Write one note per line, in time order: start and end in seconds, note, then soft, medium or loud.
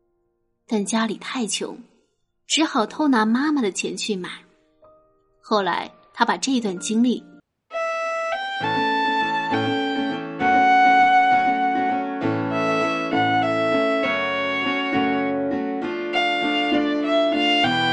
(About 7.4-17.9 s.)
7.72 8.34 E5 medium
8.32 8.65 G5 medium
8.60 8.76 A2 soft
8.60 8.76 E3 medium
8.60 8.76 A3 soft
8.60 8.75 C#4 medium
8.60 8.73 A4 medium
8.60 9.54 A5 medium
8.74 9.07 A3 soft
8.74 9.06 C#4 soft
8.74 9.04 A4 soft
9.05 9.20 A3 soft
9.05 9.21 C#4 soft
9.05 9.21 A4 soft
9.20 9.49 E3 soft
9.20 9.50 A3 soft
9.20 9.50 C#4 soft
9.20 9.51 A4 soft
9.50 9.66 A2 medium
9.50 9.66 E3 soft
9.50 9.66 A3 soft
9.50 9.65 C#4 medium
9.50 9.63 A4 medium
9.50 10.12 G5 medium
9.65 9.97 A3 soft
9.65 9.95 C#4 soft
9.65 9.94 A4 soft
9.95 10.10 A3 soft
9.95 10.11 C#4 soft
9.95 10.11 A4 soft
10.09 10.40 E3 soft
10.09 10.39 A3 soft
10.09 10.40 C#4 soft
10.09 10.41 A4 soft
10.39 10.55 F#2 medium
10.39 10.56 C#3 medium
10.39 10.56 F#3 medium
10.39 10.55 A3 medium
10.39 10.54 C#4 soft
10.39 10.53 F#4 medium
10.39 11.87 F#5 medium
10.54 10.87 F#3 soft
10.54 10.86 A3 soft
10.54 10.84 C#4 soft
10.54 10.83 F#4 soft
10.84 10.98 F#3 soft
10.84 11.00 A3 soft
10.84 11.01 C#4 soft
10.84 11.00 F#4 soft
10.99 11.30 F#3 soft
10.99 11.31 A3 soft
10.99 11.31 C#4 soft
10.99 11.31 F#4 soft
11.30 11.46 F#2 soft
11.30 11.46 C#3 medium
11.30 11.47 F#3 soft
11.30 11.47 A3 medium
11.30 11.46 C#4 medium
11.30 11.44 F#4 medium
11.46 11.77 F#3 soft
11.46 11.76 A3 soft
11.46 11.75 C#4 soft
11.46 11.74 F#4 soft
11.75 11.88 F#3 soft
11.75 11.90 A3 soft
11.75 11.91 C#4 soft
11.75 11.91 F#4 medium
11.89 12.20 F#3 medium
11.89 12.21 A3 soft
11.89 12.22 C#4 soft
11.89 12.22 F#4 soft
12.21 12.81 A2 medium
12.21 12.79 E3 medium
12.21 12.82 A3 medium
12.21 12.82 C#4 medium
12.21 12.83 A4 medium
12.51 13.08 E5 medium
12.80 13.11 E3 soft
12.80 13.11 A3 soft
12.80 13.11 C#4 soft
12.80 13.10 A4 soft
13.12 13.73 A2 soft
13.12 13.73 E3 soft
13.12 13.75 A3 soft
13.12 13.72 C#4 soft
13.12 13.71 A4 soft
13.12 13.44 F#5 medium
13.42 14.05 E5 medium
13.71 14.03 A3 soft
13.71 14.03 C#4 soft
13.71 14.02 A4 soft
14.03 14.62 F#2 medium
14.03 14.62 C#3 medium
14.03 14.61 F#3 medium
14.03 14.64 A3 medium
14.03 14.63 C#4 medium
14.03 14.64 F#4 medium
14.03 15.23 C#5 medium
14.63 14.92 F#3 soft
14.63 14.92 A3 soft
14.63 14.92 C#4 soft
14.63 14.91 F#4 soft
14.92 15.54 F#2 soft
14.92 15.54 C#3 soft
14.92 15.53 F#3 soft
14.92 15.51 A3 soft
14.92 15.50 C#4 soft
14.92 15.50 F#4 medium
15.51 15.81 F#3 soft
15.51 15.81 A3 soft
15.51 15.82 C#4 soft
15.51 15.82 F#4 soft
15.81 16.40 F3 medium
15.81 16.41 A3 medium
15.81 16.43 D4 medium
15.81 16.43 F4 medium
16.13 16.76 F5 medium
16.41 16.72 F3 soft
16.41 16.72 A3 soft
16.41 16.71 D4 soft
16.45 16.70 F4 medium
16.71 17.33 F3 soft
16.71 17.33 A3 soft
16.71 17.32 D4 soft
16.71 17.30 F4 soft
16.71 17.03 D5 medium
17.04 17.31 E5 medium
17.31 17.64 A3 soft
17.31 17.63 D4 soft
17.31 17.62 F4 soft
17.31 17.65 F5 medium
17.63 17.92 E2 soft
17.63 17.92 B2 medium
17.63 17.92 E3 medium
17.63 17.92 G3 medium
17.63 17.92 B3 medium
17.63 17.92 E4 medium
17.63 17.92 G5 medium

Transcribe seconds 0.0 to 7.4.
但家里太穷。只好偷拿妈妈的钱去买。后来，他把这段经历